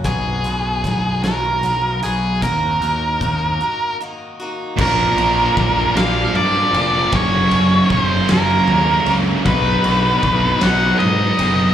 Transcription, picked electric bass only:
0.05 B1
0.45 B1
0.84 B1
1.23 B1
1.63 B1
2.03 B1
2.43 D#2
2.81 D#2
3.21 D#2
4.78 A#1
5.17 A#1
5.57 A#1
5.95 A#1
6.34 G2
6.73 F1
7.12 F#1
7.53 F#1
7.90 F#1
8.30 F#1
8.68 D#2
9.07 C#2
9.46 B1
9.85 B1
10.24 B1
10.63 B1
11.02 G#2
11.39 F#1

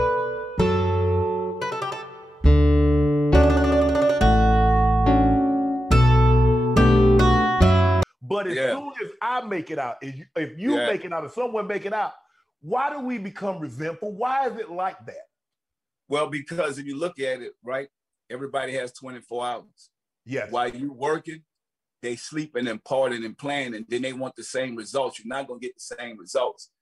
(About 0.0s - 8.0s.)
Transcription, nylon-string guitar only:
Already playing: A4 B4 D5
0.60 F#3
2.46 D3
3.32 C#4 D4 F#4
4.21 A3
5.06 C#4 D4 F#4
5.91 B2
6.77 A3 B3 D4
7.61 F#3

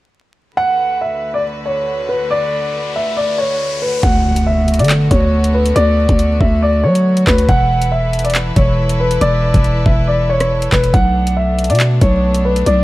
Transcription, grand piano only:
0.57 F#5
1.01 E5
1.34 D5
1.66 C#5
2.09 B4
2.31 D5
2.96 E5
3.17 D5
3.38 C#5
3.82 B4
4.03 F#5
4.47 E5
4.79 D5
5.11 C#5
5.54 B4
5.76 D5
6.41 E5
6.62 D5
6.84 C#5
7.27 B4
7.49 F#5
7.92 E5
8.24 D5
8.56 C#5
9.00 B4
9.21 D5
9.86 E5
10.08 D5
10.29 C#5
10.72 B4
10.94 F#5
11.37 E5
11.70 D5
12.01 C#5
12.45 B4
12.66 D5

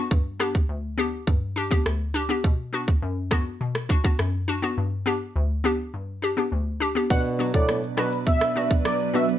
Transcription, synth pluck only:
0.11 G2
0.40 B3 D4 G4
0.69 D2
0.98 B3 D4 G4
1.27 G2
1.56 D4 G4
1.71 B3 D4 G4
1.86 D2
2.14 D4 G4
2.29 B3 D4 G4
2.44 B2
2.73 B3 D4 F#4
3.02 F#2
3.31 B3 D4 F#4
3.61 B2
3.89 D4 F#4
4.04 B3 D4 F#4
4.19 F#2
4.48 D4 F#4
4.62 B3 D4 F#4
4.78 G2
5.06 B3 D4 G4
5.36 D2
5.64 B3 D4 G4
5.94 G2
6.22 D4 G4
6.37 B3 D4 G4
6.52 D2
6.80 D4 G4
6.95 B3 D4 G4
7.39 B3 D4 F#4
7.97 B3 D4 F#4
8.55 B3 D4 F#4
9.14 B3 D4 F#4

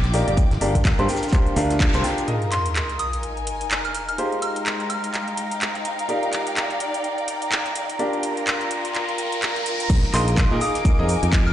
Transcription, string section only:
Already playing: F4 G5 D6
0.70 A#4
2.28 D#4
2.99 G#5
4.30 G#3 G5
4.58 F5
6.14 D5
7.99 F4
8.27 A#4
9.90 D#4
10.59 G#5

